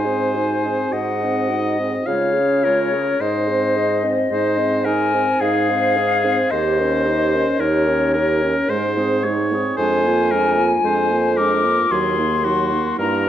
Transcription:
Already playing: G#2 C5 G#5
0.05 C4 G#4
0.34 D#4 F#4
0.63 C4 G#4
0.90 G#2 F#4 D#5 F#5
0.95 D#4
1.19 G#4
1.24 C4
1.48 D#4 F#4
1.77 C4 G#4
2.05 C#3 G#3 F4 C#5 F5
2.33 G#4
2.38 C#4
2.63 G#3 F4 A#4
2.91 C#4 G#4
3.21 G#2 D#4 G#4 C5 D#5
3.48 C4 C5
3.76 D#4 G#4
4.04 C4 C5
4.31 G#2 D#4 G#4 C5
4.59 C4 C5
4.85 D#4 G#4 A#4 G#5
5.14 C4 C5
5.40 G#2 D#4 G#4 F5
5.70 C4 C5
5.97 D#4 G#4
6.24 C4 C5
6.51 D#2 D#4 G4 C5 D#5
6.79 C#4 A#4
7.06 D#4 G4
7.34 C#4 A#4
7.59 D#2 D#4 G4 A#4 C#5
7.87 C#4 A#4
8.14 D#4 G4 A#4
8.43 C#4 A#4
8.69 G#2 G#3 D#4 C5
8.98 C4 G#4
9.24 G#3 D#4 C#5
9.52 C4 G#4
9.76 F2 G#3 C5 G#5
9.81 D4
10.05 A#3 F4
10.31 G#3 D4 A#4
10.58 A#3 F4
10.83 F2 G#3 D4 C5
11.10 A#3 F4
11.37 G#3 D4 A#4 D6
11.64 A#3 F4
11.90 D#2 F#3 F#4 G#4 C6
12.18 A#3 D#4
12.45 F#3 F#4
12.72 A#3 D#4
12.98 G2 A#3 E4 A#4 A#5

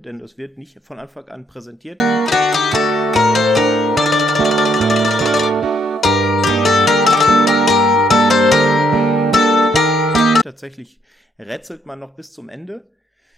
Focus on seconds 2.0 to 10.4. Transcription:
Already playing: D#3 G3 A#3 D4 F#4 A#4
2.26 D#4 G4
2.32 D3 D4 F#4
2.52 D#4 G4
2.71 A3 D4 F#4 A4
3.13 A2 F#4 A#4
3.35 A4 C5
3.55 D4 G4 A#4 F#5
3.97 D3 A4 D5
4.06 A#4 D5
4.12 A#4 D5
4.19 A#4 D5
4.28 A#4 D5
4.35 A3 A#4 D5
4.39 D4 F#4
4.44 A#4 D5
4.51 A#4 D5
4.58 A#4 D5
4.65 A#4 D5
4.74 A#4 D5
4.80 A2 A#4 D5
4.90 A#4 D5
4.96 A#4 D5
5.05 A#4 D5
5.11 A#4 D5
5.19 A3 D4 F#4 A#4 D5
5.26 A#4 D5
5.34 A#4 D5
5.39 A#4 D5
5.62 A3 D4 F#4
6.03 G2 G4 A#4
6.43 G3 A#3 D#4 G4
6.48 D4
6.65 F#4 A4
6.87 D3 G4 A#4
7.06 F#4 A4
7.13 G4
7.17 D#4 A4
7.23 F#4
7.28 G3 A#3 D4
7.47 G4 A#4
7.67 G2 G4 A#4
8.10 G3 A#3 D4 F#4 A4
8.30 A4 C5
8.51 D3 G4 A#4
8.92 G3 A#3 D4
9.33 G3 A#3 D4 F#4 A4
9.74 D#3 G4 A#4
10.15 A#3 D#4 G4
10.35 A4

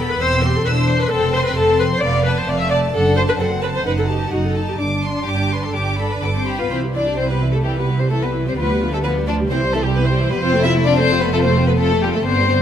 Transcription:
Already playing: E1 E2 B3
0.00 B5
0.09 B4
0.20 E1 E2 C4 C5 E6
0.43 G4 C6
0.55 A4
0.65 E1 E2 D4 B4 E6
0.78 C5
0.89 C6
1.00 B4
1.10 F1 F2 C4 A4 A5
1.33 C5 C6
1.45 B4
1.56 F1 F2 A4 A5
1.79 B4 C6
1.92 C5
2.01 F1 F2 B3 D5 F5
2.25 B4 A5
2.36 C5
2.47 F1 F2 A3 D5 F5
2.59 E5
2.70 D5 A5
2.93 F#1 F#2 D4 A4 F#5
3.16 C5 A5
3.28 B4
3.38 F#1 F#2 C4 A4 F#5
3.62 B4 A5
3.75 C5
3.84 F#1 F#2 D#4 B4 F#5
3.98 A4
4.07 G4 A5
4.31 F#1 F#2 D#4 F#4 F#5
4.45 A4
4.55 A5
4.68 G4
4.79 G1 G2 D4 D6
5.03 C6
5.26 G1 G2 G4 D6
5.51 B4 C6
5.63 A4
5.74 G1 G2 G4 D6
5.98 A4 B5
6.11 B4
6.22 G1 G2 B3 A4 B4 D6
6.35 C4 C5
6.46 G4 B5
6.59 B3 F4 B4
6.70 C2 E3 C4 E4 C5
6.83 G3 G4
6.94 E3 D4 E4 D5
7.06 G3 G4
7.17 E3 C4 E4 C5
7.29 G3 B3 G4 B4
7.41 E3 E4
7.52 G3 A3 G4 A4
7.64 E3 G3 E4 G4
7.76 G3 B3 G4 B4
7.89 E3 E4
7.98 G3 C4 G4 C5
8.10 E3 A3 E4 A4
8.23 G3 B3 G4 B4
8.34 E3 E4
8.46 G3 C4 G4 C5
8.57 D2 F3 B3 F4 B4
8.69 G3 G4
8.81 F3 F4
8.92 G3 A3 G4 A4
9.03 F3 B3 F4 B4
9.16 G3 G4
9.27 F3 D4 F4 D5
9.39 G3 G4
9.49 C2 E3 C4 E4 C5
9.63 G3 G4
9.72 E3 A3 E4 A4
9.84 G3 G4
9.95 E3 B3 E4 B4
10.06 G3 C4 G4 C5
10.18 E3 E4
10.29 G3 B3 G4 B4
10.40 F1 F2 C4 F4 C5
10.54 A3 A4
10.63 C4 E4 F4 E5
10.76 A3 A4
10.85 C4 D4 F4 D5
10.98 A3 C4 A4 C5
11.10 C4 F4
11.21 A3 B3 A4 B4
11.33 A3 C4 F4 A4
11.43 A3 C4 A4 C5
11.57 C4 F4
11.67 A3 B3 A4 B4
11.79 A3 C4 F4 A4
11.91 A3 A4
12.02 G3 C4 F4 G4
12.13 A3 A4
12.25 G1 G2 B3 C4 D4 C5
12.39 G3 B3
12.49 B3 D4

